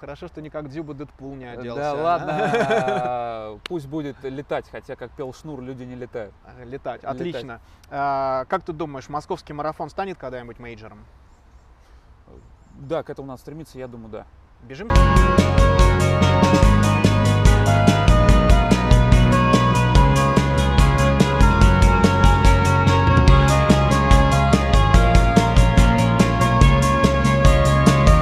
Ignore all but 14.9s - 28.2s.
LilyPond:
<<
  \new Staff \with { instrumentName = "Melodica" } { \time 4/4 \key cis \mixolydian \tempo 4 = 144 cis''4 \tuplet 3/2 { dis''8 dis''16 cis''8.~ } cis''8 dis''4 cis''8 | cis''8 dis''8 cis''8 r4 eis''4 dis''8 | dis''8 eis''8 dis''8 r4 cis''4 b'8 | b'8 cis''8 b'4 cis''4 b'8 ais'8~ |
ais'2. cis''8 cis''8 | cis''8 dis''4 cis''4 eis''8 dis''8 cis''8 | eis''4. r4. cis''8 cis''8~ | cis''8 cis''4. dis''4. dis''8 | }
  \new Staff \with { instrumentName = "Clean electric guitar" } { \time 4/4 \key cis \mixolydian fis8 fis'8 cis'8 ais'8 cis'8 fis'8 ais'8 fis'8 | gis,8 dis'8 b8 b'8 gis8 dis'8 b'8 dis'8 | b,8 dis'8 b8 b'8 fis8 dis'8 b'8 dis'8 | cis8 eis'8 cis'8 gis'8 gis8 eis'8 gis'8 dis'16 eis'16 |
fis8 fis'8 cis'8 gis'16 ais'16 cis'8 fis'8 ais'8 fis'8 | <cis gis'>8 eis'8 gis'8 cis'8 gis'8 cis'8 eis'8 gis'8 | <ais, ais'>8 eis'8 ais'8 cis'8 ais'8 cis'8 eis'8 ais'8 | <cis cis''>8 eis'8 cis''8 cis'8 cis''8 cis'8 eis'8 dis8 | }
  \new Staff \with { instrumentName = "Clean electric guitar" } { \time 4/4 \key cis \mixolydian <fis cis' fis' ais'>8 <cis' fis' ais'>8 <fis cis' fis' ais'>8 <cis' fis' ais'>8 <fis cis' fis' ais'>8 <cis' fis' ais'>8 <fis cis' fis' ais'>8 <cis' fis' ais'>8 | <gis, dis gis b dis' b'>8 <gis b dis' b'>8 <gis b dis' b'>8 <gis b dis' b'>8 <gis, dis gis b dis' b'>8 <gis b dis' b'>8 <gis b dis' b'>8 <gis b dis' b'>8 | <b, dis fis b dis' b'>8 <fis b dis' b'>8 <fis b dis' b'>8 <fis b dis' b'>8 <b, dis fis b dis' b'>8 <fis b dis' b'>8 <fis b dis' b'>8 <fis b dis' b'>8 | <cis gis cis' eis' gis'>8 <cis' eis' gis'>8 <gis cis' eis' gis'>8 <cis' eis' gis'>8 <cis gis cis' eis' gis'>8 <cis' eis' gis'>8 <gis cis' eis' gis'>8 <cis' eis' gis'>8 |
<fis cis' fis' ais'>8 <cis' fis' ais'>8 <fis cis' fis' ais'>8 <cis' fis' ais'>8 <fis cis' fis' ais'>8 <cis' fis' ais'>8 <fis cis' fis' ais'>8 <cis' fis' ais'>8 | <cis gis cis' eis' gis'>8 <cis' eis' gis'>8 <gis cis' eis' gis'>8 <cis' eis' gis'>8 <cis gis cis' eis' gis'>8 <cis' eis' gis'>8 <gis cis' eis' gis'>8 <cis' eis' gis'>8 | <ais, eis ais cis' eis' ais'>8 <ais cis' eis' ais'>8 <ais cis' eis' ais'>8 <ais cis' eis' ais'>8 <ais, eis ais cis' eis' ais'>8 <ais cis' eis' ais'>8 <ais cis' eis' ais'>8 <ais cis' eis' ais'>8 | <cis gis cis' eis' cis''>8 <cis' eis' cis''>8 <gis cis' eis' cis''>8 <cis' eis' cis''>8 <cis gis cis' eis' cis''>8 <cis' eis' cis''>8 <gis cis' eis' cis''>8 <dis' g' ais'>8 | }
  \new Staff \with { instrumentName = "Picked electric bass" } { \clef bass \time 4/4 \key cis \mixolydian fis,,4 fis,,8 fis,,8 fis,,8 fis,,8 fis,,8 fis,,8 | gis,,4 gis,,8 gis,,8 gis,,8 gis,,8 gis,,8 ais,,8 | b,,4 b,,8 b,,8 b,,8 b,,8 b,,8 b,,8 | cis,4 cis,8 cis,8 cis,8 cis,8 cis,8 eis,,8 |
fis,,4 fis,,8 fis,,8 fis,,8 fis,,8 fis,,8 b,,8 | cis,4 cis,8 cis,8 cis,8 cis,8 cis,8 gis,,8 | ais,,4 ais,,8 ais,,8 ais,,8 ais,,8 ais,,8 b,,8 | cis,4 cis,8 cis,8 cis,8 cis,8 cis,8 dis,8 | }
  \new DrumStaff \with { instrumentName = "Drums" } \drummode { \time 4/4 <hh bd>8 <hh bd>8 <hh sn>8 <hh bd>8 <hh bd>8 hh8 sn8 sn16 sn16 | <hh bd>8 hh8 <hh sn>8 hh8 <hh bd>8 hh8 <hh sn>8 <hh bd>8 | <hh bd>8 <hh bd>8 <hh sn>8 <hh bd>8 <hh bd>8 hh8 <hh sn>8 hh8 | <hh bd>8 hh8 <hh sn>8 hh8 <hh bd>8 hh8 <hh sn>8 <hh bd>8 |
<hh bd>8 <hh bd>8 <hh sn>8 <hh bd sn>8 <hh bd>8 hh8 sn8 toml16 tomfh16 | <cymc bd>8 hh8 <hh sn>8 <hh sn>8 <hh bd>8 hh8 <hh sn>8 <hh bd>8 | <hh bd>8 <hh bd>8 <hh sn>8 <hh bd>8 <hh bd>8 hh8 <hh sn>8 hh8 | <hh bd>8 hh8 <hh sn>8 <hh sn>8 <hh bd>8 hh8 <hh sn>8 <hh bd>8 | }
>>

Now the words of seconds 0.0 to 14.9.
хорошо, что никак Дзюба Дэдпул не оделся. Да ладно, пусть будет летать, хотя, как пел Шнур, люди не летают. А, Летать. Отлично. А, как ты думаешь, московский марафон станет когда-нибудь мейджором? Да, к этому надо стремиться, я думаю, да. Бежим